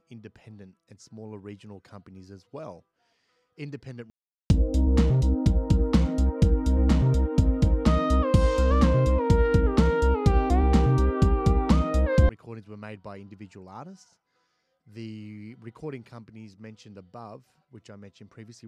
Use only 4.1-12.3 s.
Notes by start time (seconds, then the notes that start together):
4.50 C2 C4 D#4 A#4, kick, closed hi-hat
4.74 C2, closed hi-hat
4.86 C2
4.98 C2, snare, closed hi-hat
5.10 C3
5.22 C2, closed hi-hat
5.46 C2, kick, closed hi-hat
5.70 C2, kick, closed hi-hat
5.94 C2, snare, closed hi-hat
6.18 C2, closed hi-hat
6.42 C2, kick, closed hi-hat
6.66 C2, closed hi-hat
6.78 C2
6.90 C2, snare, closed hi-hat
7.02 C3
7.14 C2, closed hi-hat
7.38 C2, kick, closed hi-hat
7.62 C2, kick, closed hi-hat
7.86 C2 D#5, snare, closed hi-hat
8.10 C2, closed hi-hat
8.22 C5
8.34 C2 C4 D#4 A#4 C5, kick, closed hi-hat, crash
8.58 C2, closed hi-hat
8.70 C2 D5
8.82 C2 C5, snare, closed hi-hat
8.94 C3
9.06 C2, closed hi-hat
9.18 A#4
9.30 C2 A#4, kick, closed hi-hat
9.54 C2, kick, closed hi-hat
9.66 G4
9.78 C2 A#4, snare, closed hi-hat
10.02 C2, closed hi-hat
10.14 G#4
10.26 C2 G4, kick, closed hi-hat
10.50 C2 G4, closed hi-hat
10.62 C2
10.74 C2, snare, closed hi-hat
10.86 C3
10.98 C2, closed hi-hat
11.22 C2, kick, closed hi-hat
11.46 C2, kick, closed hi-hat
11.70 C2 D#5, snare, closed hi-hat
11.94 C2, closed hi-hat
12.06 C5
12.18 D2 C4 D4 F4 C5, kick, closed hi-hat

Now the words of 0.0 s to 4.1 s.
independent and smaller regional companies as well. Independent